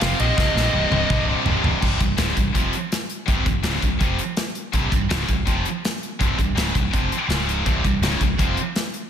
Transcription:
Already playing: F5
0.01 F1 F2 C3 F3, snare, ride
0.19 A#1 F2 C3 F3 D#5, ride
0.36 C1 C2 G2 C3, kick, snare
0.55 A#1 C2 G2 C3, snare
0.73 C1 C2 G2 C3
0.90 C1 C2 G2 C3, high tom
1.09 C1 C2 G2 C3, kick, mid tom
1.27 C2 G2 C3
1.45 C1 C2 G2 C3, floor tom
1.63 C1 C2 G2 C3, floor tom
1.81 C1 C2 G2 C3, kick, crash
1.99 C1 C2 G2, kick, closed hi-hat
2.17 C#1 C#2 G#2 C#3, snare, closed hi-hat
2.36 C1 C2 G2, kick, closed hi-hat
2.54 F1 F2 C3 F3, kick, closed hi-hat
2.73 closed hi-hat
2.92 snare, closed hi-hat
3.10 closed hi-hat
3.26 C1 C2 G2 C3, kick, closed hi-hat
3.44 C1 C2 G2, kick, closed hi-hat
3.63 C#1 C#2 G#2 C#3, snare, closed hi-hat
3.81 C1 C2 G2, kick, closed hi-hat
3.99 F1 F2 C3 F3, kick, closed hi-hat
4.19 closed hi-hat
4.37 snare, closed hi-hat
4.55 closed hi-hat
4.73 C1 C2 G2 C3, kick, closed hi-hat
4.91 C1 C2 G2, kick, closed hi-hat
5.09 C#1 C#2 G#2 C#3, snare, closed hi-hat
5.27 C1 C2 G2, kick, closed hi-hat
5.45 F1 F2 C3 F3, kick, closed hi-hat
5.65 closed hi-hat
5.85 snare, closed hi-hat
6.03 closed hi-hat
6.19 C1 C2 G2 C3, kick, closed hi-hat
6.38 C1 C2 G2, kick, closed hi-hat
6.55 C#1 C#2 G#2 C#3, snare, closed hi-hat
6.75 C1 C2 G2, kick, closed hi-hat
6.93 F1 F2 C3 F3, kick, closed hi-hat
7.12 closed hi-hat
7.28 C#1 C#2 G#2 C#3, snare, closed hi-hat
7.49 closed hi-hat
7.65 C1 C2 G2 C3, kick, closed hi-hat
7.84 C1 C2 G2, kick, closed hi-hat
8.01 C#1 C#2 G#2 C#3, snare, closed hi-hat
8.20 C1 C2 G2, kick, closed hi-hat
8.39 F1 F2 C3 F3, kick, closed hi-hat
8.57 closed hi-hat
8.76 snare, closed hi-hat
8.94 closed hi-hat

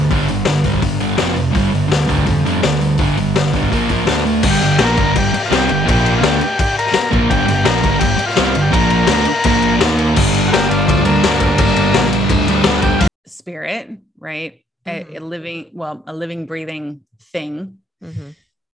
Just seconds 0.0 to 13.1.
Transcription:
0.11 G1 G2 D3 G3, kick, open hi-hat
0.28 G2 D3, open hi-hat
0.45 G1 G2 D3, snare, open hi-hat
0.64 G1 G2 D3 G3, kick, open hi-hat
0.74 kick
0.82 G1 G2 D3, kick, open hi-hat
1.00 G2 D3 G3, open hi-hat
1.16 F2 C3 F3, snare, open hi-hat
1.21 F1
1.34 F2 C3, open hi-hat
1.51 G2 D3 G3, open hi-hat
1.55 G1, kick
1.71 G2 D3, open hi-hat
1.88 D2 G2 D3, snare
1.92 open hi-hat
2.06 D2 G2 D3 G3, kick, open hi-hat
2.18 kick
2.26 F2 G2 D3, kick, open hi-hat
2.45 G2 D3 G3, open hi-hat
2.61 D2 G2 D3, snare, open hi-hat
2.80 G2 D3, open hi-hat
2.98 G1 G2 D3 G3, kick, open hi-hat
3.17 G2 D3, open hi-hat
3.36 G1 G2 D3, snare, open hi-hat
3.53 G1 G2 D3 G3, kick, open hi-hat
3.63 kick
3.71 A#1 A#2 F3 A#3, kick, open hi-hat
3.89 A#2 F3 A#3, kick, open hi-hat
4.06 D2 D3 A3 D4, snare, open hi-hat
4.25 D3 A3, open hi-hat
4.43 G1 G2 D3 G3, kick, crash
4.50 G4
4.61 G1 G2 D3, snare, crash
4.79 A#1 A#2 F3 A#3, snare, crash
4.84 A#4
4.97 G1 G2 D3 G3, kick, crash
5.15 G1 G2 D3 G4, kick, crash
5.34 muted distorted electric guitar stroke, crash
5.43 F4, snare
5.51 C2 C3 G3 C4, snare, crash
5.56 G4
5.69 G1 G2 D3, crash
5.85 A#2 F3 A#3, kick, crash
5.89 A#1 G4
6.06 crash
6.18 D3 F4
6.22 D2 A3 D4, snare, crash
6.27 G4
6.41 G4, crash
6.59 G4, kick, crash
6.78 A#4, crash
6.86 snare
6.93 muted distorted electric guitar stroke, muted picked electric bass stroke, snare, crash
7.11 A#1 A#2 F3 A#3, kick, crash
7.30 G1 G2 D3 G3 G4, kick, crash
7.46 G1 G2 D3, snare, crash
7.64 A#1 A#2 F3 A#3 A#4, snare, crash
7.81 G1 G2 D3 G3, kick, crash
7.99 G1 G2 D3 G4, kick, crash
8.17 muted distorted electric guitar stroke, crash
8.26 F4, snare
8.36 C2 C3 G3 C4, snare, crash
8.55 G1 G2 D3, crash
8.62 G4
8.72 A#1 A#2 F3 A#3 A#4, kick, crash
8.90 crash
9.07 D2 D3 A3 D4, snare, crash
9.25 crash
9.44 A#1 A#2 F3 A#3, kick, crash
9.62 crash
9.80 D#2 D#3 A#3 D#4, snare, crash
9.99 crash
10.14 G2 D3, kick, crash
10.18 G1 G3
10.34 ride
10.48 F#4
10.52 G1 A#3 G4, snare, ride
10.69 G1 D4 F4, ride
10.87 D2 F3 D4, kick, ride
11.05 D3 G3 A#3, ride
11.09 G2 D3
11.23 D2 G2 D3, snare, ride
11.28 G3
11.40 kick, ride
11.58 G1 G2 D3, kick, ride
11.65 G3
11.76 G1, ride
11.94 A#1, snare, ride
12.13 ride
12.29 D2, kick, ride
12.48 D3 G3, ride
12.53 G2
12.64 D2 G2 D3, snare, ride
12.69 G3
12.78 F#4
12.82 G4, kick, ride
12.99 G1 G2 F4, kick, crash
13.03 D3

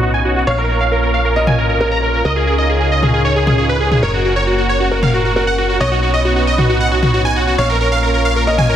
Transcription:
Already playing: B1 B3 C#4 D#4 C#5
0.03 F#4
0.14 G#5
0.25 F#4
0.36 F#4
0.47 A#1 A#3 F4 C#5 F5
0.58 A#4
0.69 A#4
0.80 F5
0.92 A#4
1.03 A#4
1.14 F5
1.25 A#4
1.36 A#4 D#5
1.47 G#5, mid tom
1.58 A#4
1.69 A#4
1.80 A#4
1.91 A#5
2.03 A#4
2.14 A#4
2.25 C#2 C#3 D#4 G#4 A#4 D#5
2.36 G#4
2.47 G#4
2.58 D#5
2.69 G#4
2.81 G#4
2.91 D#5
3.03 G#4, mid tom
3.14 G#4
3.25 C#5
3.36 G#4
3.47 G#4, mid tom
3.58 G#4
3.69 B4
3.80 G#4
3.91 G#4, mid tom
4.03 F#1 A#3 F#4 A#4 C#5
4.14 F#4
4.25 F#4
4.36 C#5
4.47 F#4
4.58 F#4
4.69 C#5
4.80 F#4
4.91 F#4 A#4
5.03 F5, mid tom
5.14 F#4
5.25 F#4
5.36 F#4 A#4
5.47 F#5
5.58 F#4
5.69 F#4
5.80 B1 B3 D#4 C#5 D#5
5.91 F#4
6.03 F#4
6.14 D#5
6.25 F#4
6.36 F#4
6.47 D#5
6.58 F#4, mid tom
6.69 F#4
6.80 F#5
6.92 F#4
7.03 F#4, mid tom
7.14 F#4
7.25 G#5
7.36 F#4
7.47 F#4
7.58 A#1 A#3 C#4 F4 C#5 F5
7.69 A#4
7.80 A#4
7.92 F5
8.03 A#4
8.14 A#4
8.25 F5
8.36 A#4
8.47 A#4 D#5
8.58 G#5, mid tom
8.69 A#4

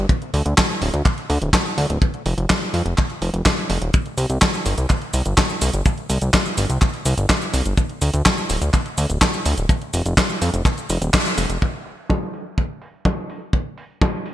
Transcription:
0.09 kick, closed hi-hat
0.22 closed hi-hat
0.34 D2, open hi-hat
0.46 D2, closed hi-hat
0.58 kick, snare, clap, closed hi-hat
0.70 closed hi-hat
0.82 D1, open hi-hat
0.94 D2, closed hi-hat
1.05 kick, clap, closed hi-hat
1.18 closed hi-hat
1.30 D2, open hi-hat
1.42 D1, closed hi-hat
1.53 kick, snare, clap, closed hi-hat
1.66 closed hi-hat
1.78 D2, open hi-hat
1.90 D1, closed hi-hat
2.02 kick, closed hi-hat
2.14 closed hi-hat
2.26 F1, open hi-hat
2.38 F1, closed hi-hat
2.50 kick, snare, clap, closed hi-hat
2.62 closed hi-hat
2.74 F2, open hi-hat
2.86 F1, closed hi-hat
2.98 kick, clap, closed hi-hat
3.10 closed hi-hat
3.22 F1, open hi-hat
3.34 F1, closed hi-hat
3.46 kick, snare, clap, closed hi-hat
3.58 closed hi-hat
3.70 F1, open hi-hat
3.82 D#1, closed hi-hat
3.94 kick, closed hi-hat, cabasa
4.06 closed hi-hat
4.18 C2, open hi-hat, cabasa
4.30 C2, closed hi-hat, cabasa
4.42 kick, snare, clap, closed hi-hat, cabasa
4.54 closed hi-hat, cabasa
4.66 G1, open hi-hat, cabasa
4.78 C2, closed hi-hat, cabasa
4.90 kick, clap, closed hi-hat, cabasa
5.02 closed hi-hat
5.13 C2, open hi-hat, cabasa
5.26 G1, closed hi-hat, cabasa
5.38 kick, snare, clap, closed hi-hat, cabasa
5.50 closed hi-hat, cabasa
5.62 C2, open hi-hat, cabasa
5.74 G1, closed hi-hat, cabasa
5.86 kick, closed hi-hat, cabasa
5.98 closed hi-hat
6.10 C2, open hi-hat, cabasa
6.22 C2, closed hi-hat, cabasa
6.34 kick, snare, clap, closed hi-hat, cabasa
6.46 closed hi-hat, cabasa
6.58 G1, open hi-hat, cabasa
6.70 C2, closed hi-hat, cabasa
6.82 kick, clap, closed hi-hat, cabasa
6.94 closed hi-hat
7.06 C2, open hi-hat, cabasa
7.18 G1, closed hi-hat, cabasa
7.30 kick, snare, clap, closed hi-hat, cabasa
7.42 closed hi-hat, cabasa
7.54 C2, open hi-hat, cabasa
7.66 G1, closed hi-hat, cabasa
7.77 kick, closed hi-hat, cabasa
7.89 closed hi-hat
8.02 D2, open hi-hat, cabasa
8.14 D2, closed hi-hat, cabasa
8.26 kick, snare, clap, closed hi-hat, cabasa
8.38 closed hi-hat, cabasa
8.50 D1, open hi-hat, cabasa
8.62 D2, closed hi-hat, cabasa
8.74 kick, clap, closed hi-hat, cabasa
8.86 closed hi-hat
8.98 D2, open hi-hat, cabasa
9.10 D1, closed hi-hat, cabasa
9.21 kick, snare, clap, closed hi-hat, cabasa
9.34 closed hi-hat, cabasa
9.46 D2, open hi-hat, cabasa
9.58 D1, closed hi-hat, cabasa
9.69 kick, closed hi-hat, cabasa
9.82 closed hi-hat
9.94 F1, open hi-hat, cabasa
10.06 F1, closed hi-hat, cabasa
10.17 kick, snare, clap, closed hi-hat, cabasa
10.30 closed hi-hat, cabasa
10.42 F2, open hi-hat, cabasa
10.54 F1, closed hi-hat, cabasa
10.65 kick, clap, closed hi-hat, cabasa
10.78 closed hi-hat, cabasa
10.90 F1, open hi-hat, cabasa
11.02 D#1, closed hi-hat, cabasa
11.14 kick, snare, clap, open hi-hat, cabasa
11.26 closed hi-hat, cabasa
11.38 F1, open hi-hat, cabasa
11.50 F1, closed hi-hat, cabasa
11.62 kick, crash
11.86 open hi-hat
12.10 kick, snare
12.34 open hi-hat
12.58 kick
12.82 open hi-hat
13.05 kick, snare
13.30 open hi-hat
13.53 kick
13.78 open hi-hat
14.02 kick, snare
14.26 open hi-hat

